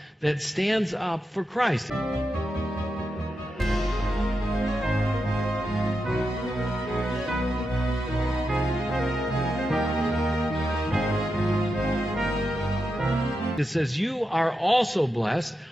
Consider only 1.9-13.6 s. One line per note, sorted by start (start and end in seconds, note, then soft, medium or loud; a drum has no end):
1.90 2.00 C2 medium
1.90 2.01 C2 medium
1.90 2.19 E3 medium
1.90 2.19 G3 medium
1.90 2.34 C4 medium
1.90 2.34 C5 medium
1.90 2.31 D5 medium
1.90 2.35 D5 medium
1.90 2.00 D5 medium
1.90 2.30 E5 medium
1.90 2.00 E5 soft
1.90 2.32 G5 medium
2.13 2.21 C2 soft
2.13 2.21 C2 medium
2.13 2.21 D5 soft
2.13 2.21 E5 soft
2.34 2.42 D#2 medium
2.34 2.43 D#2 medium
2.34 3.38 D#3 soft
2.34 3.16 G3 medium
2.34 3.38 A#3 soft
2.34 3.18 G4 medium
2.34 3.17 G4 soft
2.34 2.42 C#5 medium
2.34 3.39 C#5 medium
2.34 3.37 C#5 soft
2.34 2.42 D#5 soft
2.34 3.38 D#5 soft
2.34 3.38 A#5 soft
2.55 2.63 D#2 soft
2.55 2.64 D#2 medium
2.55 2.63 C#5 soft
2.55 2.63 D#5 soft
2.76 2.85 D#2 soft
2.76 2.85 D#2 medium
2.76 2.84 C#5 soft
2.76 2.84 D#5 soft
2.97 3.05 D#2 soft
2.97 3.06 D#2 soft
2.97 3.06 C#5 soft
2.97 3.06 D#5 soft
3.18 3.26 D#2 medium
3.18 3.28 D#2 soft
3.18 3.27 C#5 soft
3.18 3.27 D#5 soft
3.38 3.46 D#2 soft
3.38 3.49 D#2 soft
3.38 3.47 C#5 soft
3.38 3.47 D#5 soft
3.59 3.97 G#1 medium
3.59 4.18 G#2 medium
3.59 3.96 G#2 medium
3.59 3.75 D#3 medium
3.59 3.89 F3 medium
3.59 3.79 G#3 medium
3.59 3.79 D#4 medium
3.59 3.75 D#4 medium
3.59 3.94 F4 medium
3.59 3.88 F4 medium
3.59 3.74 C5 medium
3.59 3.98 D#5 medium
3.59 3.79 F5 medium
3.59 3.80 G#5 medium
3.59 3.98 C6 medium
3.59 concert bass drum medium
3.59 crash medium
3.80 4.01 C4 medium
3.80 4.01 F4 medium
3.80 4.01 D#5 medium
3.80 3.99 F5 medium
3.89 4.01 G#3 medium
3.89 4.00 G#4 medium
3.89 4.02 G#4 medium
4.00 4.38 G#1 medium
4.00 4.37 G#2 medium
4.00 4.22 G#3 medium
4.00 4.12 C4 medium
4.00 4.22 D#4 medium
4.00 4.11 C5 medium
4.00 4.41 D#5 medium
4.00 4.20 F5 medium
4.00 4.21 G#5 medium
4.00 4.40 C6 medium
4.10 4.42 A#3 medium
4.10 4.41 A#4 medium
4.10 4.42 A#4 medium
4.21 4.42 C4 medium
4.21 4.42 F4 medium
4.21 4.42 D#5 medium
4.21 4.40 F5 medium
4.40 4.78 G#1 medium
4.40 4.78 G#2 medium
4.40 4.61 G#3 medium
4.40 4.55 G#3 medium
4.40 4.61 D#4 medium
4.40 4.46 G#4 medium
4.40 4.53 G#4 medium
4.40 4.82 D#5 medium
4.40 4.61 F5 medium
4.40 4.60 G#5 medium
4.40 4.82 C6 medium
4.54 4.69 C4 medium
4.54 4.69 C5 medium
4.54 4.60 C5 medium
4.61 4.82 C4 medium
4.61 4.82 F4 medium
4.61 4.83 D#5 medium
4.61 4.83 F5 medium
4.67 4.83 C#4 medium
4.67 4.73 C#5 medium
4.67 4.84 C#5 loud
4.81 5.20 G#1 medium
4.81 5.19 G#2 medium
4.81 4.96 D#3 medium
4.81 5.03 G#3 medium
4.81 5.13 C4 medium
4.81 4.96 D#4 medium
4.81 5.03 D#4 medium
4.81 5.13 C5 medium
4.81 4.97 C5 medium
4.81 5.13 C5 loud
4.81 5.23 D#5 medium
4.81 5.04 F5 medium
4.81 5.04 G#5 medium
4.81 5.23 C6 medium
5.02 5.23 C4 medium
5.02 5.23 F4 medium
5.02 5.25 D#5 medium
5.02 5.24 F5 soft
5.12 5.23 A#3 medium
5.12 5.23 A#4 medium
5.12 5.24 A#4 medium
5.22 5.60 G#1 medium
5.22 5.60 G#2 medium
5.22 5.43 G#3 soft
5.22 5.65 C4 medium
5.22 5.43 D#4 medium
5.22 5.64 C5 medium
5.22 5.65 D#5 medium
5.22 5.44 F5 medium
5.22 5.44 G#5 medium
5.22 5.64 C6 medium
5.44 5.65 C4 medium
5.44 5.65 F4 medium
5.44 5.65 D#5 medium
5.44 5.64 F5 medium
5.64 6.01 G#1 medium
5.64 6.01 G#2 medium
5.64 6.05 F3 medium
5.64 5.85 G#3 medium
5.64 5.85 D#4 medium
5.64 6.04 F4 medium
5.64 6.05 F4 medium
5.64 6.04 D#5 medium
5.64 5.84 F5 medium
5.64 5.85 G#5 medium
5.64 6.05 C6 medium
5.85 6.06 C4 medium
5.85 6.05 F4 medium
5.85 6.06 D#5 medium
5.85 6.06 F5 medium
6.03 6.42 B1 medium
6.03 6.41 B2 medium
6.03 6.18 D#3 medium
6.03 6.35 F#3 medium
6.03 6.25 F#3 medium
6.03 6.19 D#4 medium
6.03 6.25 D#4 medium
6.03 6.35 F#4 medium
6.03 6.39 F#4 loud
6.03 6.20 B4 medium
6.03 6.45 D#5 medium
6.03 6.46 B5 medium
6.07 6.25 B4 medium
6.07 6.25 F#5 medium
6.27 6.47 B3 medium
6.27 6.47 F#4 medium
6.27 6.47 D#5 medium
6.27 6.47 B5 medium
6.35 6.46 A#3 medium
6.35 6.46 A#4 medium
6.35 6.49 A#4 medium
6.45 6.82 B1 medium
6.45 6.82 B2 medium
6.45 6.66 F#3 medium
6.45 6.56 B3 medium
6.45 6.67 D#4 medium
6.45 6.56 B4 medium
6.45 6.67 B4 medium
6.45 6.55 B4 medium
6.45 7.27 D#5 medium
6.45 6.67 F#5 medium
6.45 7.01 B5 medium
6.54 6.86 A#3 medium
6.54 6.86 A#4 loud
6.54 6.87 A#4 medium
6.67 6.88 B3 medium
6.67 6.88 F#4 medium
6.67 6.88 D#5 medium
6.67 6.87 B5 medium
6.85 7.23 B1 medium
6.85 7.22 B2 medium
6.85 7.07 F#3 medium
6.85 7.00 G#3 medium
6.85 7.06 D#4 medium
6.85 7.00 G#4 loud
6.85 7.01 G#4 medium
6.85 7.07 B4 medium
6.85 7.06 F#5 medium
6.98 7.13 B3 medium
6.98 7.14 B4 medium
7.03 7.18 B4 medium
7.08 7.28 B3 medium
7.08 7.28 F#4 medium
7.08 7.28 D#5 medium
7.08 7.28 B5 medium
7.13 7.27 C#4 medium
7.13 7.28 C#5 medium
7.13 7.27 C#5 loud
7.27 7.63 B1 medium
7.27 7.64 B2 medium
7.27 7.42 D#3 medium
7.27 7.49 F#3 medium
7.27 7.58 B3 medium
7.27 7.42 D#4 medium
7.27 7.49 D#4 medium
7.27 7.58 B4 medium
7.27 7.42 B4 medium
7.27 7.41 B4 loud
7.27 7.49 B4 medium
7.27 7.66 D#5 medium
7.27 7.49 F#5 medium
7.27 7.67 B5 medium
7.48 7.69 B3 medium
7.48 7.69 F#4 medium
7.48 7.69 D#5 medium
7.48 7.69 B5 medium
7.56 7.68 A#3 medium
7.56 7.67 A#4 medium
7.56 7.70 A#4 medium
7.66 8.04 B1 medium
7.66 8.04 B2 medium
7.66 7.88 F#3 medium
7.66 8.09 B3 medium
7.66 8.07 B4 medium
7.66 7.87 B4 medium
7.66 8.11 B4 medium
7.66 8.08 D#5 medium
7.66 7.87 F#5 medium
7.66 8.07 B5 medium
7.71 7.89 D#4 medium
7.89 8.09 B3 medium
7.89 8.10 F#4 medium
7.89 8.10 D#5 medium
7.89 8.10 B5 medium
8.08 8.44 B1 medium
8.08 8.45 B2 medium
8.08 8.49 D#3 medium
8.08 8.30 F#3 medium
8.08 8.49 D#4 medium
8.08 8.50 D#4 medium
8.08 8.30 D#4 medium
8.08 8.30 B4 medium
8.08 8.48 D#5 medium
8.08 8.30 F#5 medium
8.08 8.48 B5 medium
8.29 8.50 B3 medium
8.29 8.50 F#4 medium
8.29 8.50 D#5 medium
8.29 8.50 B5 medium
8.48 8.85 C2 medium
8.48 8.85 C3 medium
8.48 8.64 D#3 medium
8.48 8.80 F3 medium
8.48 8.69 F3 medium
8.48 8.64 D#4 medium
8.48 8.69 D#4 medium
8.48 8.80 F4 medium
8.48 8.81 F4 loud
8.48 8.63 G#4 medium
8.48 8.89 D#5 medium
8.48 8.68 F5 medium
8.48 8.87 G#5 medium
8.48 8.69 G#5 medium
8.69 8.91 G#3 medium
8.69 8.91 F4 medium
8.69 8.90 D#5 medium
8.69 8.88 F5 medium
8.78 8.89 G#3 medium
8.78 8.83 G#4 medium
8.78 8.92 G#4 loud
8.88 9.25 C2 medium
8.88 9.25 C3 medium
8.88 9.10 F3 medium
8.88 8.94 C4 medium
8.88 9.11 D#4 medium
8.88 9.00 C5 medium
8.88 9.01 C5 loud
8.88 9.30 D#5 medium
8.88 9.07 F5 medium
8.88 9.27 G#5 medium
8.88 9.10 G#5 medium
8.99 9.13 A#3 medium
8.99 9.32 A#4 loud
8.99 9.30 A#4 medium
9.08 9.31 G#3 medium
9.08 9.31 F4 medium
9.08 9.29 D#5 medium
9.08 9.29 F5 medium
9.28 9.66 C2 medium
9.28 9.66 C3 medium
9.28 9.36 G#3 medium
9.28 9.50 D#4 medium
9.28 9.44 G#4 loud
9.28 9.71 D#5 medium
9.28 9.49 F5 medium
9.28 9.69 G#5 medium
9.28 9.50 G#5 medium
9.32 9.51 F3 medium
9.44 9.57 A#3 medium
9.44 9.57 A#4 medium
9.44 9.58 A#4 loud
9.51 9.72 G#3 medium
9.51 9.72 F4 medium
9.51 9.71 D#5 medium
9.51 9.71 F5 medium
9.56 9.71 C4 medium
9.56 9.70 C5 medium
9.56 9.64 C5 loud
9.69 10.07 D#2 medium
9.69 10.28 D#3 medium
9.69 9.85 D#3 medium
9.69 10.07 D#3 medium
9.69 9.91 G3 medium
9.69 10.01 A#3 medium
9.69 9.84 D#4 medium
9.69 9.90 D#4 medium
9.69 9.85 G4 medium
9.69 10.02 A#4 loud
9.69 10.01 A#4 medium
9.69 9.90 A#4 medium
9.69 10.12 D#5 medium
9.69 10.10 G5 medium
9.69 9.90 G5 medium
9.90 10.12 A#3 medium
9.90 10.12 G4 medium
9.90 10.11 D#5 medium
9.90 10.11 A#5 medium
10.01 10.11 G#3 medium
10.01 10.11 G#4 medium
10.01 10.11 G#4 loud
10.10 10.47 D#2 medium
10.10 10.47 D#3 medium
10.10 10.32 G3 medium
10.10 10.51 A#3 medium
10.10 10.31 D#4 medium
10.10 10.31 A#4 medium
10.10 10.49 A#4 loud
10.10 10.52 A#4 medium
10.10 10.51 D#5 medium
10.10 10.32 G5 medium
10.10 10.51 G5 medium
10.32 10.52 A#3 medium
10.32 10.52 G4 medium
10.32 10.52 D#5 medium
10.32 10.52 A#5 medium
10.50 10.88 D#2 medium
10.50 10.87 D#3 medium
10.50 10.92 D#3 loud
10.50 10.71 G3 medium
10.50 10.92 D#4 loud
10.50 10.92 D#4 medium
10.50 10.71 D#4 medium
10.50 10.71 A#4 medium
10.50 10.92 D#5 medium
10.50 10.71 G5 medium
10.50 10.92 G5 medium
10.71 10.92 A#3 medium
10.71 10.92 G4 medium
10.71 10.93 D#5 medium
10.71 10.93 A#5 medium
10.91 11.29 G#1 medium
10.91 11.28 G#2 medium
10.91 11.50 G#2 loud
10.91 11.08 D#3 medium
10.91 11.12 G#3 medium
10.91 11.08 C4 medium
10.91 11.03 C4 loud
10.91 11.11 D#4 medium
10.91 11.07 G#4 medium
10.91 11.13 C5 loud
10.91 11.33 D#5 medium
10.91 11.12 F5 medium
10.91 11.12 G#5 medium
10.91 11.33 C6 medium
11.12 11.34 G#3 loud
11.12 11.33 C4 medium
11.12 11.33 F4 medium
11.12 11.31 G#4 loud
11.12 11.33 G#4 loud
11.12 11.34 D#5 medium
11.12 11.34 F5 medium
11.32 11.70 G#1 medium
11.32 11.69 G#2 medium
11.32 11.74 F3 medium
11.32 11.54 G#3 medium
11.32 11.54 D#4 medium
11.32 11.75 F4 medium
11.32 11.74 F4 medium
11.32 11.63 D#5 medium
11.32 11.55 F5 medium
11.32 11.55 G#5 medium
11.32 11.73 C6 medium
11.53 11.74 C4 medium
11.53 11.75 F4 medium
11.53 11.76 D#5 medium
11.53 11.74 F5 medium
11.73 12.11 G#1 medium
11.73 12.11 G#2 loud
11.73 11.94 G#3 medium
11.73 12.06 C4 loud
11.73 11.93 D#4 medium
11.73 12.05 C5 loud
11.73 12.06 C5 medium
11.73 12.15 D#5 medium
11.73 11.94 F5 medium
11.73 11.94 G#5 medium
11.73 12.14 C6 medium
11.95 12.16 C4 medium
11.95 12.16 F4 medium
11.95 12.17 D#5 medium
11.95 12.16 F5 medium
12.05 12.16 G#3 medium
12.05 12.15 G#4 medium
12.15 12.52 G1 medium
12.15 12.52 G2 medium
12.15 12.30 D#3 medium
12.15 12.35 G3 medium
12.15 12.30 A#3 medium
12.15 12.55 A#3 medium
12.15 12.35 D#4 medium
12.15 12.55 A#4 medium
12.15 12.30 A#4 medium
12.15 12.56 A#4 loud
12.15 12.56 D#5 medium
12.15 12.36 G5 medium
12.15 12.54 A#5 medium
12.15 12.36 A#5 medium
12.37 12.58 A#3 medium
12.37 12.57 G4 medium
12.37 12.57 D#5 medium
12.37 12.55 G5 medium
12.55 12.94 G1 medium
12.55 12.93 G2 medium
12.55 12.78 G3 medium
12.55 12.87 A#3 medium
12.55 12.78 D#4 medium
12.55 12.87 A#4 medium
12.55 12.70 A#4 loud
12.55 12.98 D#5 medium
12.55 12.77 G5 medium
12.55 12.96 A#5 medium
12.55 12.78 A#5 medium
12.79 12.99 A#3 medium
12.79 12.99 G4 medium
12.79 12.99 D#5 medium
12.79 12.99 G5 medium
12.88 12.99 G#3 medium
12.88 12.98 G#4 medium
12.97 13.36 C2 medium
12.97 13.35 C3 medium
12.97 13.13 E3 medium
12.97 13.40 G3 medium
12.97 13.38 A#3 medium
12.97 13.12 C4 medium
12.97 13.19 E4 medium
12.97 13.39 G4 medium
12.97 13.37 A#4 medium
12.97 13.13 A#4 medium
12.97 13.42 A#4 medium
12.97 13.19 E5 medium
12.97 13.20 E5 medium
12.97 13.18 A#5 medium
13.20 13.40 C4 medium
13.20 13.41 G4 medium
13.20 13.41 G5 medium
13.20 13.41 C6 medium
13.40 13.58 F2 soft
13.40 13.58 F2 medium
13.40 13.58 F3 soft
13.40 13.58 A3 medium
13.40 13.58 A3 soft
13.40 13.49 C4 medium
13.40 13.58 C4 medium
13.40 13.58 F4 soft
13.40 13.58 C5 medium
13.40 13.58 C5 soft
13.40 13.58 F5 medium
13.40 13.58 A5 soft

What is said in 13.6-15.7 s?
It says, You are also blessed